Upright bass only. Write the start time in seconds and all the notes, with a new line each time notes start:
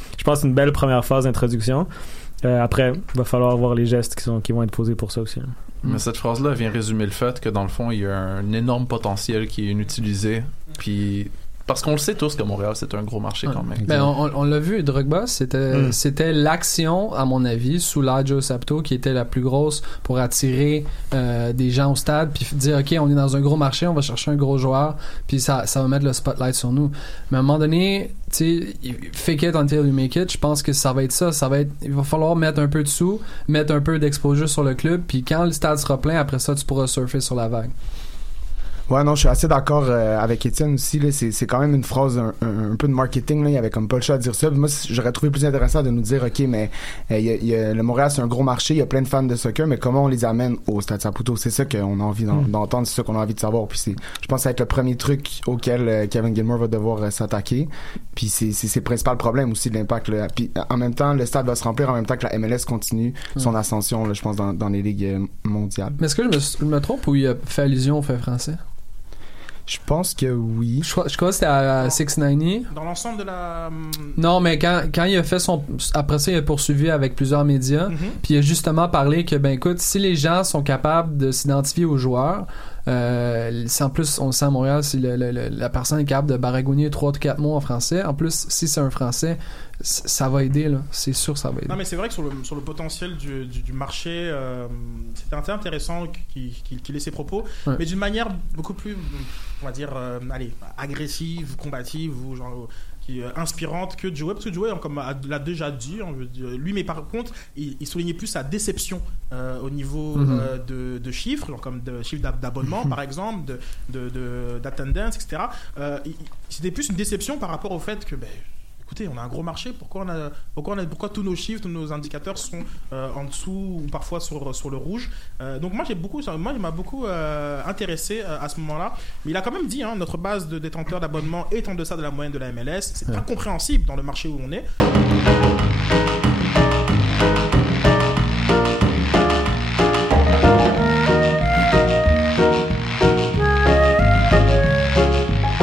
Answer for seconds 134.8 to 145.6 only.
134.96 B1
135.27 B1
135.60 G#1
136.25 B1
136.57 B1
136.89 G#1
137.53 B1
137.85 B1
138.17 A#1
138.82 D2
139.14 D2
139.47 A#1
140.12 D2
140.44 G#2
140.60 F2
140.76 D#2
141.41 A#1
141.73 A#1
142.05 D#2
142.70 A#1
143.02 A#1
143.34 C#2
143.99 G#1
144.31 G#1
144.64 C#2
145.29 G#1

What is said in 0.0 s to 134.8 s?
Je pense que c'est une belle première phase d'introduction. Euh, après, il va falloir voir les gestes qui, sont, qui vont être posés pour ça aussi. Mais cette phrase-là vient résumer le fait que dans le fond, il y a un énorme potentiel qui est inutilisé. Puis parce qu'on le sait tous que Montréal c'est un gros marché quand même. Ben, on, on l'a vu, Drogba, c'était Mm. c'était l'action, à mon avis, sous Joe Sapto, qui était la plus grosse pour attirer euh, des gens au stade, puis dire, OK, on est dans un gros marché, on va chercher un gros joueur, puis ça, ça va mettre le spotlight sur nous. Mais à un moment donné, tu sais, fake it until you make it, je pense que ça va être ça. Ça va être, il va falloir mettre un peu de sous, mettre un peu d'exposure sur le club, puis quand le stade sera plein, après ça, tu pourras surfer sur la vague. Ouais, non, je suis assez d'accord euh, avec Étienne aussi. Là, c'est, c'est quand même une phrase un, un- un peu de marketing. Là, il y avait comme pas le choix de dire ça. Puis Moi, j'aurais trouvé plus intéressant de nous dire, ok, mais euh, il y a- y a- le Montréal c'est un gros marché, il y a plein de fans de soccer, mais comment on les amène au Stade Saputo? C'est ça qu'on a envie Mm. d'entendre, c'est ça qu'on a envie de savoir. Puis c'est, je pense, que ça va être le premier truc auquel euh, Kevin Gilmore va devoir euh, s'attaquer. Puis c'est, le principal problème aussi de l'impact. Là. Puis euh, en même temps, le stade va se remplir en même temps que la MLS continue son Mm. ascension, là, je pense, dans, dans les ligues mondiales. Mais est-ce que je me, je me trompe ou il a fait allusion au fait français? Je pense que oui. Je crois, je crois que c'était à 690. Dans l'ensemble de la. hum, Non, mais quand, quand il a fait son. Après ça, il a poursuivi avec plusieurs médias. Mhm. Puis il a justement parlé que, ben écoute, si les gens sont capables de s'identifier aux joueurs, c'est en plus, on le sait à Montréal, si le- le- le- la personne est capable de baragouiner 3 ou 4 mots en français, en plus, si c'est un français, ça va aider, là. C'est sûr, ça va aider. Non, mais c'est vrai que sur le, sur le potentiel du, du, du marché, euh, c'était intéressant qu'il qu'il ait ses propos, Ouais. mais d'une manière beaucoup plus, on va dire, euh, allez, agressive, combative ou genre. Euh, Qui, est inspirante que Joey parce que Joey comme l'a déjà dit hein, dire, lui mais par contre il, il soulignait plus sa déception euh, au niveau Mhm. euh, de, de chiffres genre comme de chiffres d'ab- d'abonnement par exemple de de- de- d'attendance etc Euh, c'était plus une déception par rapport au fait que ben, écoutez, on a un gros marché, pourquoi, on a, pourquoi, on a, pourquoi tous nos chiffres, tous nos indicateurs sont euh, en dessous ou parfois sur, sur le rouge? Euh, Donc moi, j'ai beaucoup, moi, il m'a beaucoup euh, intéressé à ce moment-là. Mais il a quand même dit, hein, notre base de détenteurs d'abonnement est en deçà de la moyenne de la MLS. C'est Ouais. incompréhensible dans le marché où on est.